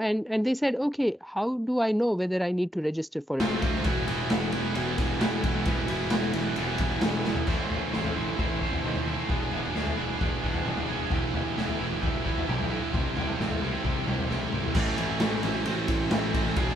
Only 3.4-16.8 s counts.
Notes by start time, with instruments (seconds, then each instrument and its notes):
3.40 picked electric bass F1, overdriven electric guitar F3 A3 C4 F4, snare
3.61 picked electric bass D2, overdriven electric guitar A3 C4 F4, kick, ride
3.75 snare
3.84 picked electric bass E1, overdriven electric guitar E3 G3 B3 E4, kick, ride
4.07 picked electric bass E1, overdriven electric guitar G3 B3 E4, ride
4.29 picked electric bass E1, overdriven electric guitar E3 G3 B3 E4, snare, ride
4.52 picked electric bass E1, overdriven electric guitar G3 B3 E4, ride
4.73 picked electric bass E1, overdriven electric guitar E3 G3 B3 E4, ride
4.98 picked electric bass E1, kick, ride
5.20 picked electric bass E1, overdriven electric guitar E3 G3 B3 E4, snare, ride
5.42 picked electric bass E1, overdriven electric guitar G3 B3 E4, kick, ride
5.65 picked electric bass E1, overdriven electric guitar E3 G3 B3 E4, kick, ride
5.88 picked electric bass E1, overdriven electric guitar G3 B3 E4, ride
6.10 picked electric bass E1, overdriven electric guitar E3 G3 B3 E4, snare, ride
6.33 picked electric bass E1, overdriven electric guitar G3 B3 E4, ride
6.56 picked electric bass E1, overdriven electric guitar E3 G3 B3 E4, ride
6.78 picked electric bass E1, kick, ride
7.01 picked electric bass E1, overdriven electric guitar E3 G3 B3 E4, snare, ride
7.24 picked electric bass E1, overdriven electric guitar G3 B3 E4, snare
7.35 floor tom
7.47 picked electric bass A1, overdriven electric guitar A2 E3 A3 C4 E4 C5, kick, floor tom, crash
7.70 overdriven electric guitar A2 E3 A3 C4 E4 C5, floor tom
7.93 picked electric bass A1, overdriven electric guitar A2 E3 A3 C4 E4 C5, snare
8.04 floor tom
8.15 picked electric bass A1, overdriven electric guitar A2 E3 A3 C4 E4 C5
8.38 picked electric bass A1, overdriven electric guitar A2 E3 A3 C4 E4 C5, kick, floor tom
8.61 overdriven electric guitar A2 E3 A3 C4 E4 C5, kick
8.73 floor tom
8.84 picked electric bass D#2, overdriven electric guitar A2 E3 A3 C4 E4 C5, mid tom
8.95 floor tom
9.07 overdriven electric guitar A2 E3 A3 C4 E4 C5
9.29 picked electric bass E1, overdriven electric guitar E3 B3 D4 G#4, kick, floor tom
9.52 picked electric bass E1, overdriven electric guitar E3 B3 D4 G#4, floor tom
9.74 picked electric bass D2, overdriven electric guitar E3 B3 D4 G#4, snare
9.87 floor tom
9.97 picked electric bass E1, overdriven electric guitar E3 B3 D4 G#4
10.20 picked electric bass E1, overdriven electric guitar E3 B3 D4 G#4, kick, floor tom
10.43 picked electric bass E1, overdriven electric guitar E3 B3 D4 G#4, kick
10.54 floor tom
10.65 picked electric bass E1, overdriven electric guitar E3 B3 D4 G#4, mid tom
10.77 floor tom
10.88 picked electric bass E1, overdriven electric guitar E3 B3 D4 G#4
11.10 picked electric bass E1, overdriven electric guitar E3 B3 E4 G4, kick, floor tom
11.34 overdriven electric guitar E3 B3 E4 G4, floor tom
11.57 picked electric bass E1, overdriven electric guitar E3 B3 E4 G4, snare
11.69 floor tom
11.79 picked electric bass E1, overdriven electric guitar E3 B3 E4 G4
12.01 picked electric bass E1, overdriven electric guitar E3 B3 E4 G4, kick, floor tom
12.24 overdriven electric guitar E3 B3 E4 G4, kick
12.38 floor tom
12.47 picked electric bass B1, overdriven electric guitar E3 B3 E4 G4, mid tom
12.61 floor tom
12.70 overdriven electric guitar E3 B3 E4 G4
12.92 picked electric bass C2, overdriven electric guitar C3 G3 C4 E4 G4, kick, floor tom
13.16 picked electric bass C2, overdriven electric guitar C3 G3 C4 E4 G4, floor tom
13.39 picked electric bass A1, overdriven electric guitar C3 G3 C4 E4 G4, snare
13.51 floor tom
13.61 picked electric bass C2, overdriven electric guitar C3 G3 C4 E4 G4
13.84 picked electric bass C2, overdriven electric guitar C3 G3 C4 E4 G4, kick, floor tom
14.07 picked electric bass C2, overdriven electric guitar C3 G3 C4 E4 G4, mid tom
14.19 floor tom
14.30 picked electric bass C2, overdriven electric guitar C3 G3 C4 E4 G4, snare
14.53 picked electric bass C2, overdriven electric guitar C3 G3 C4 E4 G4, mid tom
14.64 floor tom
14.75 picked electric bass A1, overdriven electric guitar A2 E3 A3 C4 E4, kick, crash
14.98 picked electric bass A1, overdriven electric guitar A3 C4 E4, ride
15.20 picked electric bass A1, overdriven electric guitar E3 A3 C4 E4, snare, ride
15.43 picked electric bass A1, overdriven electric guitar A3 C4 E4, ride
15.65 picked electric bass A1, overdriven electric guitar A2 E3 A3 C4 E4, ride
15.88 picked electric bass A1, kick, ride
16.11 picked electric bass A1, overdriven electric guitar E3 A3 C4 E4, snare, ride
16.33 picked electric bass A1, overdriven electric guitar A3 C4 E4, kick, ride
16.46 snare
16.56 picked electric bass E1, overdriven electric guitar E3 B3 D4 G#4, kick, ride
16.69 snare